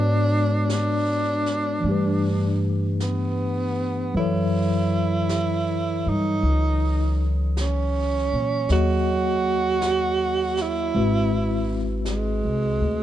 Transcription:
Already playing: G#2 G#3 B3 D4 F#4 B4 C#5
0.69 D4, brush sweep, snare, hi-hat pedal
1.46 snare
1.80 G2 E3 A3
1.85 D4 G4, brush sweep
1.92 B4
3.00 B3, brush sweep, snare, hi-hat pedal
4.14 F#2 E3 F#3 E4 A4 B4, brush sweep
4.19 C#5
5.29 brush sweep, snare, hi-hat pedal
6.06 G2 D#4
6.43 C#2, brush sweep
7.57 brush sweep, snare, hi-hat pedal
7.61 C#4
8.33 A#2
8.69 D#2 F#3 A#3 F#4 G#4 C#5 D#5, brush sweep, snare
9.82 brush sweep, snare, hi-hat pedal
10.57 snare
10.62 E4
10.94 G#1 G#3 C4 E4 F#4 B4, brush sweep
12.05 brush sweep, snare, hi-hat pedal
12.10 G#3
12.44 C2
12.81 D2

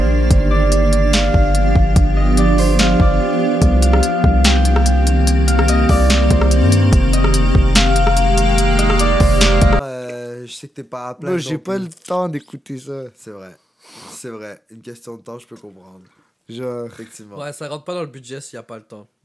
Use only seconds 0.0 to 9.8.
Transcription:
Already playing: D#3 A#3 D4 G4 C5 D5 F5
0.00 A#1
0.31 G1 F3 B3 G4, kick, closed hi-hat
0.51 D5
0.72 closed hi-hat
0.93 closed hi-hat
1.13 F5, snare, closed hi-hat
1.34 G1, kick
1.55 closed hi-hat
1.76 G1, kick
1.96 G1, kick, closed hi-hat
2.17 D#5
2.37 D5, closed hi-hat
2.58 C5, open hi-hat
2.79 F5, snare, closed hi-hat
3.00 G1 D5, kick
3.62 C2 D#3 A#3 C4 G4, kick, closed hi-hat
3.82 F5, closed hi-hat
3.93 cross-stick
4.03 closed hi-hat
4.24 C2, kick
4.44 G5, snare, closed hi-hat
4.65 closed hi-hat
4.76 cross-stick
4.86 closed hi-hat
5.07 closed hi-hat
5.27 closed hi-hat
5.47 F5, closed hi-hat
5.59 cross-stick
5.68 D#5, closed hi-hat
5.89 C2 D5, kick, open hi-hat
6.10 snare, closed hi-hat
6.30 C2 C5, kick, closed hi-hat
6.41 cross-stick
6.51 closed hi-hat
6.62 G2
6.72 closed hi-hat
6.92 F1 G#3 A#3, kick, closed hi-hat
7.13 D#5, closed hi-hat
7.24 cross-stick
7.34 closed hi-hat
7.55 F1, kick
7.75 F5, snare, closed hi-hat
7.96 closed hi-hat
8.07 cross-stick
8.17 closed hi-hat
8.38 closed hi-hat
8.58 closed hi-hat
8.79 D#5, closed hi-hat
8.90 cross-stick
8.99 D5, closed hi-hat
9.20 F1 C5, kick, open hi-hat
9.40 F5, snare, closed hi-hat
9.61 F1 D#5, kick, closed hi-hat
9.73 cross-stick

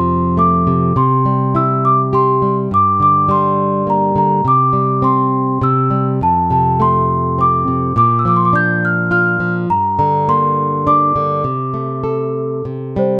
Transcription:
Already playing: F2 C3 F3 C6
0.37 A3 D6
0.67 C3
0.96 C3 C6
1.25 G3
1.55 E4 E6
1.85 D6
2.13 G4 C6
2.42 G3
2.71 G2 D6
3.00 D3 D6
3.29 G3 C6
3.87 A#3 A#5
4.16 D3 A#5
4.45 C3 D6
4.73 G3
5.02 C4 C6
5.62 C3 E6
5.90 G3
6.21 F2 A5
6.50 C3 A5
6.80 A3 C6
7.38 C4 D6
7.68 C3
7.96 A#2 D6
8.19 E6
8.25 F3 D6
8.36 C6
8.45 D6
8.53 D4 G6
8.85 F6
9.11 F4 F6
9.40 F3
9.70 G2 A#5
9.99 D3 A#5
10.28 A#3 C6
10.87 D4 D6
11.16 D3
11.44 C3
11.74 A3
12.04 A4
12.65 C3
12.96 G3 C5

